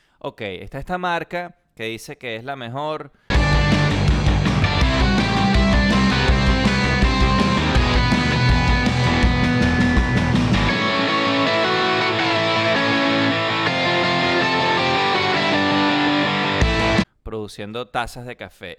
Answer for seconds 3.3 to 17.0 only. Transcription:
3.34 picked electric bass G1, distorted electric guitar G2 D3, overdriven electric guitar D4 D5, kick, crash
3.52 distorted electric guitar G2 D3, kick, crash
3.72 picked electric bass G1, distorted electric guitar G2 D3, snare, crash
3.90 picked electric bass G1, distorted electric guitar G2 D3, crash
4.08 picked electric bass D2, distorted electric guitar G2 D3, kick, crash
4.26 picked electric bass G1, distorted electric guitar G2 D3, kick, crash
4.45 picked electric bass B1, distorted electric guitar G2 D3, snare
4.62 picked electric bass G1, distorted electric guitar G2 D3 G3, overdriven electric guitar D4 D5, floor tom
4.81 picked electric bass C2, distorted electric guitar C3 G3 C4, overdriven electric guitar E4 E5, kick, crash
5.00 distorted electric guitar C3 G3, overdriven electric guitar F#4 F#5, kick, crash
5.18 picked electric bass A1, distorted electric guitar C3 G3, overdriven electric guitar G4 G5, snare, crash
5.36 distorted electric guitar C3 G3, crash
5.54 picked electric bass C2, distorted electric guitar C3 G3, overdriven electric guitar E4 E5, kick, crash
5.72 distorted electric guitar C3 G3, overdriven electric guitar D4 D5, kick, crash
5.90 picked electric bass C2, distorted electric guitar C3 G3, overdriven electric guitar C4 C5, snare, crash
6.10 picked electric bass C2, distorted electric guitar C3 G3 C4, overdriven electric guitar B3 B4, crash
6.28 picked electric bass C2, distorted electric guitar C3 G3, overdriven electric guitar C4 C5, kick, crash
6.46 distorted electric guitar C3 G3, kick, crash
6.64 picked electric bass C2, distorted electric guitar C3 G3, overdriven electric guitar B3 B4, snare, crash
6.83 picked electric bass C2, distorted electric guitar C3 G3, crash
7.01 picked electric bass G2, distorted electric guitar C3 G3, overdriven electric guitar C4 C5, kick, crash
7.20 picked electric bass C2, distorted electric guitar C3 G3, kick, crash
7.38 picked electric bass E2, distorted electric guitar C3 G3, snare, crash
7.57 picked electric bass D#2, distorted electric guitar C3 G3 C4, crash
7.75 picked electric bass E1, distorted electric guitar E2 B2, overdriven electric guitar G#3 G#4, kick, crash
7.79 distorted electric guitar E3
7.94 distorted electric guitar E2 B2, overdriven electric guitar B3 B4, kick, crash
8.11 picked electric bass D2, distorted electric guitar E2 B2, snare, crash
8.31 distorted electric guitar E2 B2, overdriven electric guitar B3 B4, crash
8.48 picked electric bass E1, distorted electric guitar E2 B2, kick, crash
8.67 distorted electric guitar E2 B2, kick, crash
8.86 picked electric bass E1, distorted electric guitar E2 B2, snare, crash
9.04 picked electric bass E1, distorted electric guitar E2 B2 E3, crash
9.22 picked electric bass E1, distorted electric guitar E2 B2, kick, snare
9.42 distorted electric guitar E2 B2, snare
9.60 picked electric bass E1, distorted electric guitar E2 B2, snare
9.79 picked electric bass E1, distorted electric guitar E2 B2, snare
9.96 picked electric bass B1, distorted electric guitar E2 B2, kick, snare
10.15 picked electric bass E1, distorted electric guitar E2 B2, snare
10.34 picked electric bass A1, distorted electric guitar E2 B2, snare
10.52 picked electric bass G#1, distorted electric guitar E2 B2 E3, snare
10.70 distorted electric guitar A2 E3 A3, overdriven electric guitar C#4 C#5
10.89 distorted electric guitar A2 E3 A3
11.08 distorted electric guitar A2 E3 A3, overdriven electric guitar C#4 C#5
11.26 distorted electric guitar A2 E3 A3
11.45 distorted electric guitar A2 E3 A3, overdriven electric guitar E4 E5
11.64 distorted electric guitar A2 E3 A3, overdriven electric guitar F#4 F#5
11.82 distorted electric guitar A2 E3 A3
12.00 distorted electric guitar A2 E3 A3, overdriven electric guitar F#4 F#5
12.18 distorted electric guitar A2 E3 A3, overdriven electric guitar E4 E5
12.37 distorted electric guitar A2 E3 A3
12.56 distorted electric guitar A2 E3 A3
12.75 distorted electric guitar A2 E3 A3, overdriven electric guitar C#4 C#5
12.92 distorted electric guitar A2 E3 A3
13.10 distorted electric guitar A2 E3 A3
13.31 distorted electric guitar A2 E3 A3
13.48 distorted electric guitar A2 E3 A3
13.67 distorted electric guitar F2 C3 F3, overdriven electric guitar F4 F5
13.86 distorted electric guitar F2 C3 F3
14.03 distorted electric guitar F2 C3 F3, overdriven electric guitar F4 F5
14.22 distorted electric guitar F2 C3 F3
14.40 distorted electric guitar F2 C3 F3, overdriven electric guitar A4 A5
14.60 distorted electric guitar F2 C3 F3
14.77 distorted electric guitar F2 C3 F3, overdriven electric guitar G4 G5
14.96 distorted electric guitar G2 D3 G3
15.14 distorted electric guitar G2 D3 G3, overdriven electric guitar F#4 F#5
15.34 distorted electric guitar G2 D3 G3, overdriven electric guitar E4 E5
15.52 distorted electric guitar G2 D3 G3, overdriven electric guitar D4 D5
15.71 distorted electric guitar G2 D3 G3
15.89 distorted electric guitar G2 D3 G3
16.07 distorted electric guitar G2 D3 G3
16.26 distorted electric guitar G2 D3 G3
16.44 distorted electric guitar G2 D3 G3
16.61 picked electric bass A1, distorted electric guitar A2 E3 A3, overdriven electric guitar E4 E5, kick, crash
16.79 picked electric bass A1, distorted electric guitar A2 E3 A3, crash
16.97 distorted electric guitar A2 E3, overdriven electric guitar A3 E4 E5, snare, crash

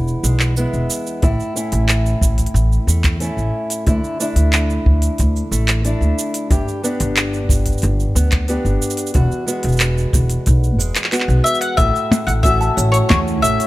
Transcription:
Already playing: upright bass E1, steel-string acoustic guitar E2 G#3 B3 E4
0.08 shaker
0.23 upright bass B1, steel-string acoustic guitar G#3, shaker
0.40 clap, shaker
0.57 steel-string acoustic guitar G#3 B3 E4, shaker
0.73 upright bass E1, shaker
0.90 shaker
1.07 shaker
1.22 upright bass A1, steel-string acoustic guitar A2 E4, kick, open hi-hat, shaker
1.40 shaker
1.56 steel-string acoustic guitar A3 C#4 E4, shaker
1.72 upright bass A1, open hi-hat, shaker
1.89 clap, open hi-hat, shaker
2.06 shaker
2.21 upright bass A1, kick, shaker
2.38 kick, open hi-hat, shaker
2.46 open hi-hat
2.54 upright bass A1, shaker
2.72 shaker
2.87 upright bass E2, steel-string acoustic guitar A3, shaker
3.04 kick, clap, open hi-hat, shaker
3.20 steel-string acoustic guitar A3 C#4 E4, open hi-hat, shaker
3.37 upright bass A1, shaker
3.70 open hi-hat, shaker
3.86 upright bass D2, steel-string acoustic guitar D3 E4, kick, open hi-hat, shaker
4.04 shaker
4.20 steel-string acoustic guitar A3 D4 E4, shaker
4.36 upright bass D2, open hi-hat, shaker
4.53 clap, open hi-hat, shaker
4.70 shaker
4.86 upright bass D2, kick
5.02 open hi-hat, shaker
5.18 upright bass D2, kick, open hi-hat, shaker
5.36 shaker
5.51 upright bass A1, steel-string acoustic guitar A3, shaker
5.68 clap, open hi-hat, shaker
5.84 steel-string acoustic guitar A3 D4 E4, open hi-hat, shaker
6.01 upright bass D2, shaker
6.19 shaker
6.34 open hi-hat, shaker
6.50 upright bass G1, steel-string acoustic guitar G2 G4, kick, open hi-hat, shaker
6.68 shaker
6.83 steel-string acoustic guitar B3 D4 G4, shaker
7.00 upright bass G1, open hi-hat, shaker
7.17 clap, open hi-hat, shaker
7.34 shaker
7.49 upright bass G1, kick, shaker
7.66 kick, open hi-hat, shaker
7.72 shaker
7.78 shaker
7.82 upright bass G1, open hi-hat, shaker
8.00 shaker
8.15 upright bass D2, steel-string acoustic guitar B3, shaker
8.32 kick, clap, open hi-hat
8.48 steel-string acoustic guitar B3 D4 G4, open hi-hat, shaker
8.65 upright bass G1, shaker
8.82 shaker
8.90 shaker
8.97 open hi-hat, shaker
9.07 shaker
9.14 upright bass E1, steel-string acoustic guitar E2 F#4, kick, open hi-hat, shaker
9.32 shaker
9.46 steel-string acoustic guitar G#3 B3 F#4, shaker
9.63 upright bass E1, open hi-hat, shaker
9.68 shaker
9.72 shaker
9.77 clap, open hi-hat, shaker
9.81 shaker
9.98 shaker
10.13 upright bass E1, kick, shaker
10.30 open hi-hat, shaker
10.46 upright bass B1, kick, open hi-hat, shaker
10.64 shaker
10.78 upright bass E1, steel-string acoustic guitar G#3, shaker
10.95 clap, open hi-hat, shaker
11.04 clap
11.12 steel-string acoustic guitar G#3 B3 F#4, clap, open hi-hat, shaker
11.20 clap
11.28 upright bass B1, shaker
11.44 mandolin E5, shaker
11.55 shaker
11.61 mandolin F#5, open hi-hat
11.77 upright bass A1, steel-string acoustic guitar A2, ambient pad A3, music box A4, mandolin E5, kick, open hi-hat, shaker
11.96 shaker
12.12 ambient pad E4, percussion blips, shaker
12.27 upright bass A1, ambient pad F#4, mandolin F#5, open hi-hat, shaker
12.43 steel-string acoustic guitar A3 C#4 F#4, ambient pad C#5, mandolin E5, kick, open hi-hat, shaker
12.61 music box A5, shaker
12.77 upright bass A1, music box C#5, shaker
12.92 mandolin C#5, music box C#5, open hi-hat, shaker
13.09 upright bass E2, steel-string acoustic guitar C#4, mandolin C#5, kick, clap, open hi-hat, percussion blips, shaker
13.28 shaker
13.42 upright bass A1, music box A4, mandolin E5, shaker
13.60 open hi-hat, shaker

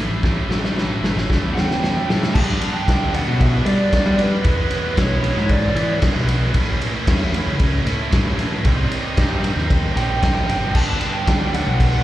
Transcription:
Already playing: distorted electric guitar A2 E3 A3 C#4 E4
0.09 picked electric bass A1
0.23 picked electric bass A1, distorted electric guitar A2 E3 A3 C#4 E4, kick, snare
0.49 picked electric bass A1, distorted electric guitar A2 E3 A3 C#4 E4, snare
0.65 snare
0.76 distorted electric guitar A2 E3 A3 C#4 E4, snare
1.02 picked electric bass A1, distorted electric guitar A2 E3 A3 C#4 E4, snare
1.16 picked electric bass G1, snare
1.29 distorted electric guitar A2 E3 A3 C#4 E4, kick, snare
1.43 picked electric bass E2
1.55 distorted electric guitar A2 E3 A3 C#4 E4, lead electric guitar G5, snare
1.71 snare
1.81 distorted electric guitar A2 E3 A3 C#4 E4, snare
2.08 distorted electric guitar A2 E3 A3 C#4 E4, picked electric bass A2, snare
2.23 snare
2.34 distorted electric guitar G2 D3 G3 B3 D4, picked electric bass G2, lead electric guitar A5, kick, crash
2.61 distorted electric guitar G3 B3 D4, ride
2.74 lead electric guitar G5
2.87 picked electric bass D2, distorted electric guitar G2 D3 G3 B3 D4, kick, snare, ride
3.14 distorted electric guitar G3 B3 D4, lead electric guitar F#5, ride
3.28 picked electric bass B2
3.40 lead electric guitar E5, kick, ride
3.66 picked electric bass G3, distorted electric guitar G3 B3 D4, lead electric guitar D5, ride
3.92 distorted electric guitar G2 D3 G3 B3 D4, kick, snare, ride
4.06 picked electric bass G3
4.18 distorted electric guitar G3 B3 D4, lead electric guitar B4, ride
4.44 picked electric bass E2, distorted electric guitar E3 G#3 B3 E4, kick, ride
4.71 distorted electric guitar G#3 B3 E4, ride
4.97 picked electric bass B1, distorted electric guitar E3 G#3 B3 E4, lead electric guitar C#5, kick, snare, ride
5.23 distorted electric guitar G#3 B3 E4, ride
5.37 picked electric bass G#2, snare
5.49 lead electric guitar D5, kick, ride
5.75 picked electric bass E3, distorted electric guitar G#3 B3 E4, ride
6.01 distorted electric guitar E3 G#3 B3 E4, kick, snare, ride
6.15 picked electric bass B1
6.28 distorted electric guitar G#3 B3 E4, ride
6.54 picked electric bass A1, distorted electric guitar A2 E3 A3 C#4 E4, kick, ride
6.80 distorted electric guitar A3 C#4 E4, ride
7.06 picked electric bass E2, distorted electric guitar A2 E3 A3 C#4 E4, kick, snare, ride
7.32 distorted electric guitar A3 C#4 E4, ride
7.47 picked electric bass C#2
7.59 kick, ride
7.86 picked electric bass A2, distorted electric guitar A3 C#4 E4, ride
8.12 distorted electric guitar A2 E3 A3 C#4 E4, kick, snare, ride
8.25 picked electric bass A2
8.38 distorted electric guitar A3 C#4 E4, ride
8.65 picked electric bass C2, distorted electric guitar C3 G3 C4 D#4, kick, ride
8.91 distorted electric guitar G3 C4 D#4, ride
9.17 picked electric bass G2, distorted electric guitar C3 G3 C4 D#4, kick, snare, ride
9.43 distorted electric guitar G3 C4 D#4, ride
9.56 picked electric bass D#2, snare
9.70 kick, ride
9.95 picked electric bass A#1, distorted electric guitar G3 C4 D#4, lead electric guitar G5, ride
10.22 picked electric bass A1, distorted electric guitar C3 G3 C4 D#4, kick, snare, ride
10.48 picked electric bass G1, distorted electric guitar G3 C4 D#4, ride
10.74 picked electric bass G1, distorted electric guitar G2 D3 G3 B3 D4, lead electric guitar A5, kick, crash
11.00 distorted electric guitar G3 B3 D4, ride
11.13 lead electric guitar G5
11.26 picked electric bass D2, distorted electric guitar G2 D3 G3 B3 D4, kick, snare, ride
11.52 distorted electric guitar G3 B3 D4, lead electric guitar F#5, ride
11.66 picked electric bass B1
11.80 kick, ride

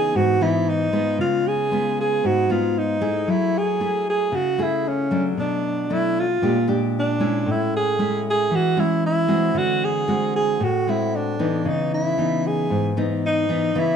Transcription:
Already playing: nylon-string guitar C#3 E3 B3 D#4, alto saxophone G#4
0.15 nylon-string guitar G#2, alto saxophone F#4
0.41 nylon-string guitar E3 B3 D#4, alto saxophone E4
0.69 alto saxophone D#4
0.93 nylon-string guitar G#3 B3 F4
1.19 nylon-string guitar C#3, alto saxophone F4
1.48 alto saxophone G#4
1.71 nylon-string guitar G#3 B3 F4
2.01 alto saxophone G#4
2.24 nylon-string guitar G#2, alto saxophone F#4
2.49 nylon-string guitar G#3 B3 F4, alto saxophone F4
2.78 alto saxophone D#4
3.01 nylon-string guitar A3 E4 G#4
3.28 nylon-string guitar F#3, alto saxophone E4
3.58 alto saxophone G#4
3.80 nylon-string guitar A3 E4 G#4
4.10 alto saxophone G#4
4.32 nylon-string guitar C#3, alto saxophone F#4
4.58 nylon-string guitar A3 E4 G#4
4.63 alto saxophone E4
4.88 alto saxophone C#4
5.11 nylon-string guitar F#3 A3 D4
5.37 nylon-string guitar B2, alto saxophone D4
5.90 nylon-string guitar F#3 A3 D4, alto saxophone E4
6.20 alto saxophone F4
6.42 nylon-string guitar A#2 G#3 D4 G4
6.67 nylon-string guitar G#3 D4 G4
7.00 alto saxophone D4
7.20 nylon-string guitar G#3 C#4 E4
7.46 nylon-string guitar A2
7.51 alto saxophone E4
7.77 alto saxophone G#4
7.99 nylon-string guitar G#3 C#4 E4
8.30 alto saxophone G#4
8.51 nylon-string guitar E3
8.56 alto saxophone F#4
8.77 nylon-string guitar G#3 C#4 E4, alto saxophone E4
9.06 alto saxophone E4
9.28 nylon-string guitar G#3 C4 F#4
9.54 nylon-string guitar D3, alto saxophone F#4
9.85 alto saxophone G#4
10.08 nylon-string guitar G#3 C4 F#4
10.36 alto saxophone G#4
10.60 nylon-string guitar A2, alto saxophone F#4
10.87 nylon-string guitar G#3 C4 F#4, alto saxophone E4
11.16 alto saxophone D4
11.39 nylon-string guitar E3 B3 D#4
11.65 nylon-string guitar C#3, alto saxophone D#4
11.94 alto saxophone E4
12.18 nylon-string guitar E3 B3 D#4
12.47 alto saxophone G#4
12.70 nylon-string guitar G#2
12.97 nylon-string guitar E3 B3 D#4
13.26 alto saxophone D#4
13.49 nylon-string guitar E3 B3 D#4
13.75 nylon-string guitar C#3 E3 B3, alto saxophone E4

